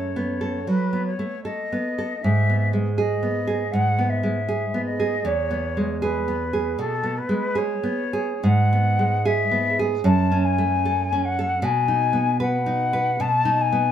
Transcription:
Already playing: F#2 A4 C#5
0.16 B3
0.41 A4
0.67 F#3 B4
0.93 B3
1.06 C#5
1.19 A3
1.44 A4 D#5
1.72 B3
1.98 A4
2.23 G#2 E5
2.50 B3
2.73 G#3
2.97 G#4 D#5
3.23 B3
3.47 G#4
3.72 G#2 F#5
3.99 B3
4.09 E5
4.23 G#3
4.49 G#4
4.74 B3
4.85 D#5
5.00 G#4
5.25 E2 C#5
5.51 B3
5.77 G#3
6.01 G#4 B4
6.28 B3
6.53 G#4
6.79 B2 A4
7.03 B3
7.18 B4
7.29 G#3
7.55 G#4 C#5
7.84 B3
8.13 G#4
8.43 G#2 F#5
8.73 B3
8.99 G#3
9.25 G#4 E5
9.51 B3
9.79 G#4
10.04 F#2 A5
10.32 C#4
10.45 G#5
10.58 A3
10.85 A4
11.12 C#4
11.25 F#5
11.39 A4
11.62 B2 G#5
11.88 D#4
12.13 B3
12.40 B4 F#5
12.66 D#4
12.93 B4
13.20 B2 A5
13.45 D#4
13.61 G#5
13.72 B3

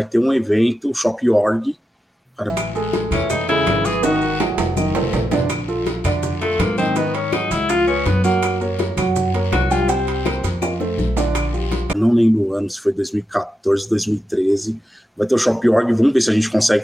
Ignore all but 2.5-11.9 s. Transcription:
Already playing: A1 E3 E4 E5
2.57 high bongo, high timbale, long guiro, claves, maracas
2.75 G#3 G#4 A4, high bongo, maracas
2.93 G#3 G#4 A4, high bongo, high conga, high timbale, short guiro, maracas
3.11 E2 A2 E3 C#4 E4 E5, high conga, low conga, high timbale, short guiro, claves, maracas
3.30 A2 D#4, high bongo, high conga, low conga, long guiro, maracas
3.48 C#3 G#3 E4 G#4 A4, high bongo, high conga, high timbale, maracas
3.66 G#1 E3 E4 E5, high bongo, low bongo, high conga, high timbale, low timbale, short guiro, claves, maracas
3.85 E3 G#4, high bongo, high conga, short guiro, maracas
4.03 D#3 D#4 F#4 D#5, high bongo, high timbale, long guiro, maracas
4.21 high bongo, high conga, maracas
4.40 F#3 F#4 G#4, high bongo, high conga, low timbale, short guiro, claves, maracas
4.57 F1, high bongo, low timbale, short guiro, maracas
4.77 D#3 D#4 D#5, high bongo, high conga, long guiro, claves, maracas
4.89 low conga
4.95 A3 A4 C5, high bongo, low timbale, maracas
5.01 low conga
5.13 A#1, low bongo, low conga, low timbale, short guiro, maracas
5.31 D3 D4 D5, low bongo, low timbale, short guiro, maracas
5.38 low conga
5.50 high bongo, high conga, high timbale, long guiro, claves, maracas
5.68 F3 F4 A4, high bongo, high conga, maracas
5.86 high bongo, high conga, high timbale, short guiro, maracas
6.04 F2 D3 D4 D5, high conga, low conga, high timbale, short guiro, claves, maracas
6.23 high bongo, high conga, low conga, long guiro, maracas
6.41 F3 A3 F4 A4, high bongo, high conga, high timbale, maracas
6.59 G#2 A#3, high bongo, low bongo, high conga, high timbale, low timbale, short guiro, claves, maracas
6.78 D#3 C4 D#4 D#5, high bongo, high conga, short guiro, maracas
6.96 D#3 B3 D#4 D#5, high bongo, high conga, high timbale, long guiro, maracas
7.14 C#4, high bongo, high conga, high timbale, maracas
7.32 F#3 D#4 F#4 G#4, high bongo, high conga, high timbale, short guiro, claves, maracas
7.51 C#2 E4, high bongo, high conga, high timbale, short guiro, maracas
7.69 F3 F4 F5, high bongo, high timbale, long guiro, claves, maracas
7.87 G#3 C#4 G#4 B4, high bongo, high conga, maracas
8.06 F#2 B3, high bongo, low bongo, high conga, high timbale, short guiro, maracas
8.24 F#3 A#3 F#4 F#5, short guiro, maracas
8.42 high bongo, high conga, high timbale, long guiro, claves, maracas
8.61 A#3 A#4 C#5, high bongo, high conga, maracas
8.79 high bongo, high conga, high timbale, short guiro, maracas
8.97 F#2 F#3 F#4 F#5, high conga, low conga, high timbale, short guiro, claves, maracas
9.16 high bongo, high conga, low conga, long guiro, maracas
9.34 A#3 A#4 C#5, high bongo, high conga, high timbale, maracas
9.52 C2 F#4, high bongo, low bongo, high conga, high timbale, low timbale, short guiro, claves, maracas
9.71 G3 F4 G4 G5, high bongo, high conga, short guiro, maracas
9.89 G3 C4 G4 G5, high bongo, high timbale, long guiro, maracas
10.07 high bongo, high conga, high timbale, maracas
10.25 A#3 A#4 C5, high bongo, high conga, high timbale, short guiro, claves, maracas
10.43 F2, high bongo, high conga, high timbale, short guiro, maracas
10.62 F3 F4 F5, high bongo, high conga, high timbale, long guiro, claves, maracas
10.80 A3 A4 C5, low bongo, high conga, maracas
10.98 A#1, low bongo, high conga, short guiro, maracas
11.17 D3 D4 D5, low bongo, low timbale, short guiro, maracas
11.35 high bongo, high timbale, long guiro, claves, maracas
11.53 F3 F4 G4, high bongo, high conga, maracas
11.71 high bongo, high conga, high timbale, short guiro, maracas
11.90 G1 D3 D4 D5, high conga, low conga, high timbale, short guiro, claves, maracas

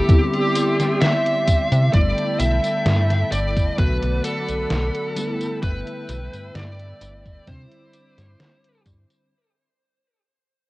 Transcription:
Already playing: G4 E5
0.08 D3 G3 B3 C4 E4 G4 D5 C6, kick, closed hi-hat, tambourine
0.33 closed hi-hat
0.55 closed hi-hat, tambourine
0.80 snare, closed hi-hat, tambourine
1.01 E5, snare, closed hi-hat, tambourine
1.26 closed hi-hat
1.47 kick, closed hi-hat, tambourine
1.72 C3, closed hi-hat, tambourine
1.93 G1 D3 G3 A3 B3 E4 A4 D5 G5 B5, kick, closed hi-hat, tambourine
2.18 closed hi-hat
2.40 B1 E5, closed hi-hat, tambourine
2.64 closed hi-hat, tambourine
2.86 G2, snare, closed hi-hat, tambourine
3.10 snare, closed hi-hat
3.32 G1 D5, closed hi-hat, tambourine
3.57 kick, closed hi-hat, tambourine
3.77 B1 D3 F#3 A3 B3 F#4 A4 B4 D5 F#5, kick, closed hi-hat, tambourine
4.02 B1, closed hi-hat
4.24 A4, closed hi-hat, tambourine
4.48 B1, closed hi-hat, tambourine
4.70 B1, snare, closed hi-hat, tambourine
4.95 closed hi-hat
5.15 D3 G3 A3 B3 E4 E5 G5, closed hi-hat, tambourine
5.41 closed hi-hat, tambourine
5.63 G1 B4, kick, closed hi-hat, tambourine
5.87 closed hi-hat
6.09 B1, closed hi-hat, tambourine
6.33 G2, closed hi-hat, tambourine
6.55 G2 D5, snare, closed hi-hat, tambourine
6.79 closed hi-hat
7.01 G1, closed hi-hat, tambourine
7.25 kick, closed hi-hat, tambourine
7.46 C3 D3 G3 C4 D4 E4 C5 B5 D6, kick, closed hi-hat, tambourine
7.71 closed hi-hat
7.93 closed hi-hat, tambourine
8.18 G2, snare, closed hi-hat, tambourine
8.40 snare, closed hi-hat, tambourine
8.64 closed hi-hat
8.86 G2, kick, closed hi-hat, tambourine
9.10 closed hi-hat, tambourine

